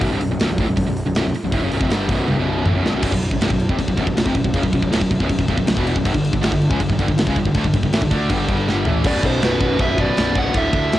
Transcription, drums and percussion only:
0.01 kick, open hi-hat
0.21 open hi-hat
0.40 snare, open hi-hat
0.58 kick, open hi-hat
0.77 kick, open hi-hat
0.97 open hi-hat
1.15 snare, open hi-hat
1.35 open hi-hat
1.52 kick, open hi-hat
1.72 open hi-hat
1.81 kick
1.91 snare, open hi-hat
2.09 kick, open hi-hat
2.28 high tom
2.66 mid tom
2.86 snare
3.03 kick, crash
3.12 kick
3.22 crash
3.31 kick
3.41 snare, crash
3.50 kick
3.60 crash
3.69 kick
3.79 kick, crash
3.88 kick
3.98 kick, crash
4.07 kick
4.17 snare, crash
4.26 kick
4.35 kick, crash
4.44 kick
4.54 kick, crash
4.63 kick
4.73 kick, crash
4.82 kick
4.92 snare, crash
5.01 kick
5.11 kick, crash
5.20 kick
5.29 kick, crash
5.39 kick
5.48 kick, crash
5.58 kick
5.67 snare, crash
5.77 kick
5.87 crash
5.96 kick
6.05 kick, crash
6.14 kick
6.24 crash
6.33 kick
6.43 snare, crash
6.52 kick
6.62 crash
6.71 kick
6.80 kick, crash
6.90 kick
6.99 kick, crash
7.08 kick
7.18 snare, crash
7.27 kick
7.36 kick, crash
7.46 kick
7.54 kick, crash
7.64 kick
7.74 kick, crash
7.83 kick
7.93 snare, crash
8.02 kick
8.11 kick, crash
8.30 kick, crash
8.49 kick, crash
8.69 snare
8.85 floor tom
9.04 kick, crash, china
9.23 kick
9.42 snare, china
9.61 kick
9.79 kick, china
9.98 kick
10.17 snare, china
10.36 kick
10.54 kick, china
10.73 kick
10.92 snare, china

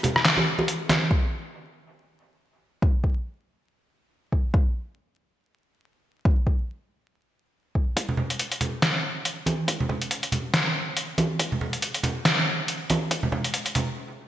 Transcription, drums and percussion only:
0.03 closed hi-hat, high bongo, low conga
0.16 cross-stick
0.25 snare, clap, closed hi-hat
0.37 high bongo, high conga
0.58 high bongo, high conga
0.68 closed hi-hat
0.89 snare, closed hi-hat, high bongo, high conga
1.11 kick
2.82 kick
3.04 kick
4.32 kick
4.54 kick
6.25 kick
6.47 kick
7.75 kick
7.97 kick, closed hi-hat
8.09 low conga
8.17 low conga
8.30 closed hi-hat
8.39 closed hi-hat
8.52 closed hi-hat
8.61 closed hi-hat, low conga
8.82 snare, closed hi-hat
9.25 closed hi-hat
9.46 closed hi-hat, high conga
9.68 kick, closed hi-hat
9.80 low conga
9.89 kick, low conga
10.02 closed hi-hat
10.11 closed hi-hat
10.23 closed hi-hat
10.32 closed hi-hat, low conga
10.54 snare, closed hi-hat
10.97 closed hi-hat
11.18 kick, closed hi-hat, high conga
11.39 kick, closed hi-hat
11.52 low conga
11.61 low conga
11.73 closed hi-hat
11.82 closed hi-hat
11.94 closed hi-hat
12.03 closed hi-hat, low conga
12.25 snare, closed hi-hat
12.68 closed hi-hat
12.90 closed hi-hat, high conga
13.11 kick, closed hi-hat
13.23 low conga
13.32 kick, low conga
13.44 closed hi-hat
13.54 closed hi-hat
13.66 closed hi-hat
13.75 closed hi-hat, low conga

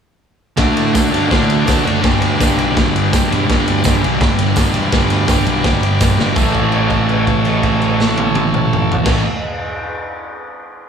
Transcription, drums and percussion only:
0.57 kick, snare, ride
0.77 ride
0.95 kick, snare, ride, tambourine
1.14 ride
1.31 kick, snare, ride
1.50 ride
1.67 kick, snare, ride, tambourine
1.87 ride
2.04 kick, snare, ride
2.22 ride
2.40 kick, snare, ride, tambourine
2.58 ride
2.77 kick, snare, ride
2.96 ride
3.13 kick, snare, ride, tambourine
3.32 ride
3.50 kick, snare, ride
3.68 ride
3.84 kick, snare, ride, tambourine
4.04 ride
4.21 kick, snare, ride
4.39 ride
4.56 kick, snare, ride, tambourine
4.74 ride
4.92 kick, snare, ride
5.10 ride
5.28 kick, snare, ride, tambourine
5.46 ride
5.64 kick, snare, ride
5.83 ride
6.01 kick, snare, ride, tambourine
6.19 snare
6.36 kick, crash, tambourine
6.55 kick, crash
6.72 crash
6.90 kick, crash
7.09 crash
7.27 kick, crash
7.45 crash
7.63 kick, crash
7.82 crash
8.00 snare
8.18 high tom
8.35 high tom
8.54 mid tom
8.73 mid tom
8.92 floor tom
9.05 kick, snare, crash

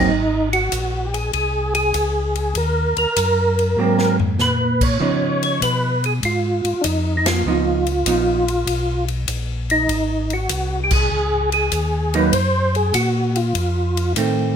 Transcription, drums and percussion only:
0.53 ride
0.72 kick, hi-hat pedal, ride
1.14 ride
1.33 kick, ride
1.75 ride
1.94 kick, hi-hat pedal, ride
2.36 ride
2.55 kick, ride
2.97 ride
3.16 kick, hi-hat pedal, ride
3.59 ride
3.99 snare
4.20 floor tom
4.39 snare, hi-hat pedal
4.81 kick, crash
5.00 kick
5.43 ride
5.62 kick, hi-hat pedal, ride
6.04 ride
6.23 kick, ride
6.65 ride
6.84 kick, hi-hat pedal, ride
7.26 snare, ride
7.87 ride
8.06 kick, hi-hat pedal, ride
8.48 ride
8.67 kick, ride
9.08 ride
9.28 kick, hi-hat pedal, ride
9.70 ride
9.89 kick, ride
10.30 ride
10.49 kick, hi-hat pedal, ride
10.91 kick, crash
11.52 ride
11.72 kick, hi-hat pedal, ride
12.14 ride
12.33 kick, ride
12.75 ride
12.94 kick, hi-hat pedal, ride
13.36 ride
13.55 kick, ride
13.97 ride
14.16 kick, hi-hat pedal, ride

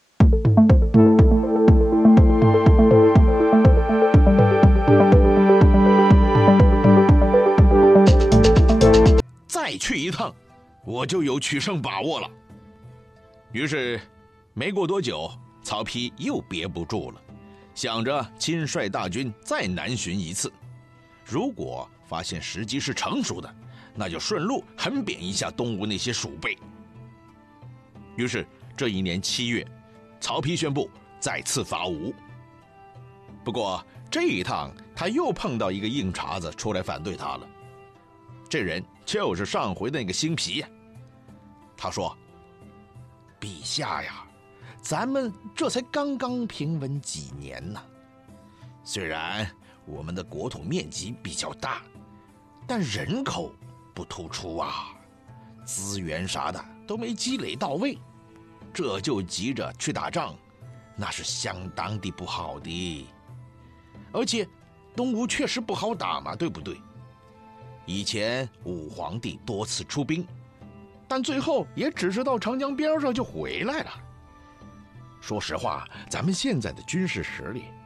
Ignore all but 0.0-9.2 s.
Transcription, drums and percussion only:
0.20 kick
0.45 mid tom
0.70 kick
0.94 mid tom
1.19 kick
1.68 kick
2.17 kick
2.42 mid tom
2.66 kick
2.91 mid tom
3.16 kick
3.65 kick
4.14 kick
4.39 mid tom
4.63 kick
4.88 mid tom
5.12 kick
5.61 kick
6.11 kick
6.35 mid tom
6.60 kick
6.84 mid tom
7.09 kick
7.58 kick
8.07 kick, closed hi-hat, shekere
8.20 closed hi-hat, shekere
8.32 closed hi-hat, mid tom
8.44 closed hi-hat, shekere
8.56 kick, closed hi-hat, shekere
8.69 closed hi-hat, shekere
8.81 closed hi-hat, mid tom
8.94 closed hi-hat, shekere
9.06 kick, closed hi-hat, shekere

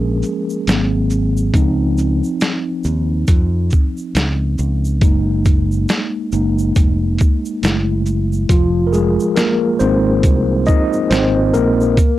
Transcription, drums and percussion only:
0.23 shaker
0.50 shaker
0.67 snare, closed hi-hat, shaker
1.10 shaker
1.37 shaker
1.54 kick, closed hi-hat, shaker
1.97 shaker
2.24 shaker
2.41 snare, closed hi-hat, shaker
2.84 shaker
3.27 kick, closed hi-hat, shaker
3.70 shaker
3.72 kick, shaker
3.97 shaker
4.15 snare, closed hi-hat, shaker
4.58 shaker
4.85 shaker
5.01 kick, closed hi-hat, shaker
5.45 kick, closed hi-hat, shaker
5.72 shaker
5.89 snare, closed hi-hat, shaker
6.32 shaker
6.58 shaker
6.76 kick, closed hi-hat, shaker
7.18 closed hi-hat, shaker
7.20 kick, shaker
7.45 shaker
7.63 snare, closed hi-hat, shaker
8.06 shaker
8.32 shaker
8.49 kick, closed hi-hat, shaker
8.93 shaker
9.20 shaker
9.36 snare, closed hi-hat, shaker
9.80 shaker
10.23 kick, closed hi-hat, shaker
10.66 shaker
10.68 kick, shaker
10.93 shaker
11.11 snare, closed hi-hat, shaker
11.54 shaker
11.81 shaker
11.97 kick, closed hi-hat, shaker

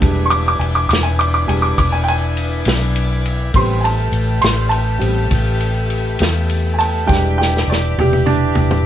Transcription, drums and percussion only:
0.02 kick, ride
0.31 ride
0.61 ride
0.90 snare, ride
1.21 ride
1.49 ride
1.78 kick, ride
2.08 ride
2.37 ride
2.65 snare, ride
2.96 ride
3.26 ride
3.54 kick, ride
3.85 ride
4.13 ride
4.42 snare, ride
4.71 ride
5.01 ride
5.31 kick, ride
5.60 ride
5.90 ride
6.19 snare, ride
6.49 ride
6.80 ride
7.09 kick, snare
7.42 snare
7.57 snare
7.72 snare
7.99 high tom
8.13 high tom
8.27 high tom
8.55 high tom
8.71 mid tom

